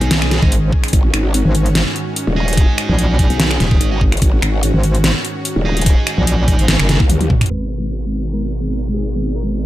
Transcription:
0.00 0.41 B1 loud
0.00 7.47 G#2 medium
0.00 7.47 D#3 medium
0.00 7.47 C#4 medium
0.00 0.40 D#4 medium
0.00 0.40 G#4 medium
0.00 0.91 G#4 medium
0.00 0.40 D#5 loud
0.00 closed hi-hat soft
0.11 snare loud
0.11 closed hi-hat medium
0.22 finger snap medium
0.31 snare medium
0.31 closed hi-hat medium
0.42 0.71 G#1 loud
0.42 0.52 D#4 medium
0.42 0.52 G#4 medium
0.42 0.52 D#5 medium
0.42 kick loud
0.52 closed hi-hat medium
0.73 kick medium
0.84 finger snap medium
0.84 closed hi-hat soft
0.88 closed hi-hat medium
0.93 1.12 G#1 loud
0.93 7.49 F#4 medium
0.93 kick loud
0.93 closed hi-hat medium
1.14 1.43 G#1 loud
1.14 finger snap medium
1.14 closed hi-hat medium
1.34 closed hi-hat medium
1.45 1.84 G#1 loud
1.55 closed hi-hat medium
1.66 closed hi-hat soft
1.75 snare loud
1.75 closed hi-hat medium
1.96 closed hi-hat medium
2.16 closed hi-hat medium
2.27 2.67 D#1 loud
2.37 3.89 D#4 medium
2.37 3.89 G#4 medium
2.37 3.89 D#5 loud
2.48 closed hi-hat soft
2.53 closed hi-hat medium
2.57 kick loud
2.57 closed hi-hat medium
2.78 finger snap medium
2.78 closed hi-hat medium
2.89 3.28 A#1 loud
2.99 closed hi-hat medium
3.19 kick medium
3.19 closed hi-hat medium
3.30 3.59 B1 loud
3.30 closed hi-hat soft
3.40 snare loud
3.40 closed hi-hat medium
3.51 finger snap medium
3.60 3.79 D#1 loud
3.60 snare medium
3.60 closed hi-hat soft
3.71 kick loud
3.81 4.20 G#1 loud
3.81 closed hi-hat medium
3.91 4.01 D#4 medium
3.91 4.01 G#4 medium
3.91 4.01 D#5 medium
4.01 kick medium
4.12 finger snap medium
4.12 closed hi-hat soft
4.17 closed hi-hat medium
4.22 4.41 G#1 loud
4.22 kick loud
4.22 closed hi-hat medium
4.42 4.72 G#1 medium
4.42 finger snap medium
4.42 closed hi-hat medium
4.63 closed hi-hat medium
4.74 5.13 G#1 loud
4.83 closed hi-hat medium
4.95 closed hi-hat soft
5.04 snare loud
5.04 closed hi-hat medium
5.25 closed hi-hat medium
5.45 closed hi-hat medium
5.56 5.95 D#1 loud
5.65 6.98 D#4 medium
5.65 6.98 G#4 medium
5.65 6.98 D#5 loud
5.77 closed hi-hat soft
5.82 closed hi-hat medium
5.86 kick loud
5.86 closed hi-hat medium
6.07 finger snap medium
6.07 closed hi-hat medium
6.18 6.57 A#1 loud
6.27 closed hi-hat medium
6.48 kick medium
6.48 closed hi-hat medium
6.59 6.78 G#1 loud
6.59 closed hi-hat soft
6.68 snare loud
6.68 closed hi-hat medium
6.79 6.98 F#1 loud
6.79 finger snap medium
6.89 snare medium
6.89 closed hi-hat medium
7.00 7.29 D#2 loud
7.00 kick loud
7.10 closed hi-hat medium
7.10 high tom medium
7.21 closed hi-hat soft
7.21 high tom medium
7.30 kick medium
7.30 mid tom medium
7.41 finger snap medium
7.41 closed hi-hat soft
7.41 mid tom medium
7.46 closed hi-hat medium
7.50 9.66 G#1 medium
7.50 9.66 B2 medium
7.50 9.66 D#3 medium
7.50 9.66 B3 medium
7.50 9.66 G#4 medium
7.50 8.25 B4 medium
7.50 downlifter medium
8.33 8.87 A#4 medium
8.94 9.32 G#4 medium
9.35 9.66 A#4 medium

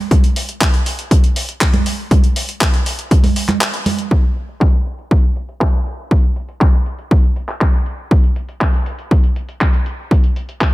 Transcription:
0.11 kick loud
0.11 closed hi-hat medium
0.11 high conga medium
0.24 closed hi-hat soft
0.36 open hi-hat loud
0.49 closed hi-hat soft
0.61 kick loud
0.61 clap loud
0.61 closed hi-hat medium
0.74 closed hi-hat soft
0.86 open hi-hat loud
0.99 closed hi-hat soft
1.11 kick loud
1.11 closed hi-hat medium
1.24 closed hi-hat soft
1.36 open hi-hat loud
1.49 closed hi-hat soft
1.61 kick loud
1.61 clap loud
1.61 closed hi-hat loud
1.74 closed hi-hat soft
1.74 high conga medium
1.86 open hi-hat loud
2.11 kick loud
2.11 closed hi-hat medium
2.11 high conga medium
2.24 closed hi-hat soft
2.36 open hi-hat loud
2.49 closed hi-hat soft
2.61 kick loud
2.61 clap loud
2.61 closed hi-hat medium
2.74 closed hi-hat soft
2.86 open hi-hat loud
2.99 closed hi-hat soft
3.11 kick loud
3.11 closed hi-hat medium
3.24 open hi-hat medium
3.24 high conga medium
3.36 open hi-hat loud
3.49 clap soft
3.49 closed hi-hat soft
3.49 high conga medium
3.61 clap loud
3.61 closed hi-hat loud
3.74 closed hi-hat soft
3.86 open hi-hat loud
3.86 high conga medium
3.99 closed hi-hat soft
4.11 kick loud
4.24 closed hi-hat soft
4.36 closed hi-hat medium
4.49 closed hi-hat soft
4.61 kick loud
4.61 clap loud
4.74 closed hi-hat soft
4.86 closed hi-hat medium
4.99 closed hi-hat soft
5.11 kick loud
5.11 closed hi-hat medium
5.24 closed hi-hat soft
5.36 closed hi-hat medium
5.49 closed hi-hat soft
5.61 kick loud
5.61 clap loud
5.74 closed hi-hat soft
5.86 closed hi-hat soft
6.11 kick loud
6.24 closed hi-hat soft
6.36 closed hi-hat medium
6.49 closed hi-hat soft
6.61 kick loud
6.61 clap loud
6.74 closed hi-hat soft
6.86 closed hi-hat medium
6.99 closed hi-hat soft
7.11 kick loud
7.11 closed hi-hat medium
7.24 closed hi-hat soft
7.36 closed hi-hat medium
7.49 clap soft
7.49 closed hi-hat soft
7.61 kick loud
7.61 clap loud
7.74 closed hi-hat soft
7.86 closed hi-hat soft
8.11 kick loud
8.24 closed hi-hat soft
8.36 closed hi-hat medium
8.49 closed hi-hat soft
8.61 kick loud
8.61 clap loud
8.74 closed hi-hat soft
8.86 closed hi-hat medium
8.99 closed hi-hat soft
9.11 kick loud
9.11 closed hi-hat medium
9.24 closed hi-hat soft
9.36 closed hi-hat medium
9.49 closed hi-hat soft
9.61 kick loud
9.61 clap loud
9.61 closed hi-hat medium
9.74 closed hi-hat soft
9.86 closed hi-hat soft
10.11 kick loud
10.11 closed hi-hat medium
10.24 closed hi-hat soft
10.36 closed hi-hat medium
10.49 closed hi-hat soft
10.61 kick loud
10.61 clap loud
10.61 closed hi-hat medium

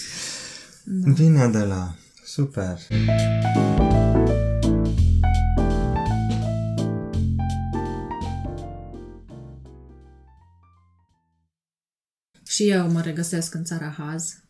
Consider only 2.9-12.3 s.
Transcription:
2.90 3.73 A1 medium
3.08 3.41 E5 medium
3.18 closed hi-hat medium
3.42 3.77 F#5 medium
3.42 open hi-hat soft
3.54 3.76 D#3 medium
3.54 3.76 G#3 medium
3.54 3.76 C#4 soft
3.54 3.77 F#4 medium
3.54 open hi-hat soft
3.77 4.09 E3 medium
3.77 4.09 A3 medium
3.77 4.10 D4 soft
3.77 4.10 G4 medium
3.77 3.92 G5 medium
3.77 muted upright bass stroke soft
3.77 kick medium
3.90 4.94 A1 medium
3.90 open hi-hat soft
3.94 4.26 E5 medium
4.14 4.25 F#3 medium
4.14 4.26 B3 medium
4.14 4.26 E4 medium
4.14 4.26 A4 medium
4.26 4.61 D5 medium
4.26 open hi-hat soft
4.62 4.83 E3 medium
4.62 4.84 A3 medium
4.62 4.84 D4 medium
4.62 4.84 E4 medium
4.62 closed hi-hat medium
4.85 open hi-hat soft
4.98 5.78 E1 medium
4.98 open hi-hat soft
5.24 5.56 F#5 medium
5.34 closed hi-hat soft
5.57 6.03 E3 medium
5.57 6.03 A3 medium
5.57 6.03 D4 medium
5.57 6.04 G4 medium
5.57 5.92 G5 medium
5.57 open hi-hat soft
5.70 open hi-hat soft
5.82 5.92 B1 medium
5.93 6.05 E2 medium
5.93 6.07 A5 loud
6.05 6.97 A1 medium
6.05 open hi-hat soft
6.11 6.42 F#5 medium
6.29 snare soft
6.41 6.44 D#5 soft
6.41 open hi-hat soft
6.46 6.77 E5 medium
6.77 7.13 E3 medium
6.77 7.14 A3 soft
6.77 7.14 D4 soft
6.77 7.14 G4 medium
6.77 closed hi-hat medium
7.02 muted upright bass stroke soft
7.13 8.04 F1 medium
7.13 open hi-hat soft
7.39 7.71 G5 medium
7.49 closed hi-hat soft
7.73 8.19 F3 soft
7.73 8.19 A#3 soft
7.73 8.19 D#4 soft
7.73 8.20 G4 medium
7.73 8.07 A5 medium
7.73 open hi-hat soft
7.85 open hi-hat soft
8.09 8.22 A#5 loud
8.09 muted upright bass stroke soft
8.21 9.25 F1 medium
8.21 snare soft
8.21 open hi-hat soft
8.26 8.57 G5 medium
8.45 8.91 D#3 medium
8.45 8.91 A3 medium
8.45 8.91 D4 medium
8.45 8.92 F4 medium
8.45 kick soft
8.57 closed hi-hat soft
8.62 8.93 F5 medium
8.93 9.14 F3 medium
8.93 9.14 A#3 soft
8.93 9.15 D#4 soft
8.93 9.15 G4 medium
8.93 open hi-hat soft
9.28 10.33 C2 medium
9.28 9.50 D#3 medium
9.28 9.51 A3 medium
9.28 9.51 D4 medium
9.28 9.51 F4 medium
9.28 open hi-hat soft
9.64 9.86 F#3 medium
9.64 9.86 B3 medium
9.64 9.86 E4 medium
9.64 9.86 G#4 medium
9.64 closed hi-hat soft
9.88 10.20 F3 medium
9.88 10.20 A#3 medium
9.88 10.20 D#4 medium
9.88 10.20 G4 medium
9.88 open hi-hat soft
10.01 open hi-hat soft
10.06 10.26 G5 medium
10.27 10.38 A5 medium
10.37 11.05 F2 medium
10.37 open hi-hat soft
10.41 10.62 A#5 medium
10.63 10.74 D6 loud
10.73 10.98 C6 medium
10.73 open hi-hat soft
10.99 11.10 A#5 medium
11.09 11.42 E2 medium
11.09 closed hi-hat soft
11.13 11.39 A5 medium
11.32 open hi-hat soft

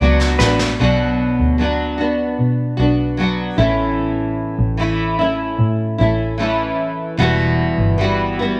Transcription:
0.00 0.32 C#2 medium
0.00 0.39 F#3 medium
0.00 0.40 B3 medium
0.00 0.35 D4 medium
0.00 0.39 D4 medium
0.00 0.36 F#4 medium
0.00 0.38 F#4 medium
0.00 0.37 B4 medium
0.00 0.18 D5 medium
0.00 0.37 F#5 medium
0.20 snare medium
0.39 0.72 A1 medium
0.39 0.79 B3 soft
0.39 0.80 D4 soft
0.39 0.80 F#4 medium
0.39 0.58 B4 medium
0.39 snare medium
0.59 snare medium
0.79 1.39 B1 medium
0.79 1.59 B2 medium
0.79 1.57 F#3 medium
0.79 1.58 B3 medium
0.79 1.59 D4 medium
0.79 1.60 F#4 medium
1.40 2.35 D2 medium
1.58 1.99 F#3 medium
1.58 1.99 B3 medium
1.58 1.99 D4 medium
1.58 1.97 F#4 medium
1.98 2.79 B3 soft
1.98 2.78 D4 soft
1.98 2.76 F#4 soft
2.39 2.72 B2 medium
2.77 3.44 B1 medium
2.77 3.17 B3 soft
2.77 3.19 D4 soft
2.77 3.18 F#4 medium
3.17 3.58 F#3 medium
3.17 3.59 B3 medium
3.17 3.58 D4 medium
3.17 3.57 F#4 medium
3.58 4.41 A1 medium
3.58 4.79 A2 soft
3.58 4.77 E3 medium
3.58 4.78 A3 medium
3.58 4.78 C#4 medium
3.58 4.80 E4 medium
4.59 5.55 A1 medium
4.77 5.18 E3 medium
4.77 5.19 A3 medium
4.77 5.19 C#4 medium
4.77 5.18 E4 medium
5.19 6.00 A3 soft
5.19 5.99 C#4 soft
5.19 5.98 E4 soft
5.59 5.91 A2 medium
5.98 6.65 A1 medium
5.98 6.38 A3 soft
5.98 6.39 C#4 soft
5.98 6.39 E4 medium
6.38 7.18 E3 medium
6.38 7.19 A3 medium
6.38 7.19 C#4 medium
6.38 7.20 E4 medium
7.17 7.68 E1 medium
7.17 7.98 E2 medium
7.17 7.98 B2 medium
7.17 7.97 E3 medium
7.17 7.98 G3 medium
7.17 7.99 B3 medium
7.17 8.01 F#4 medium
7.78 8.60 G1 medium
7.98 8.38 E3 medium
7.98 8.39 G3 medium
7.98 8.39 B3 medium
7.98 8.38 F#4 medium
8.39 8.60 E3 soft
8.39 8.60 G3 soft
8.39 8.60 B3 medium
8.39 8.60 F#4 medium

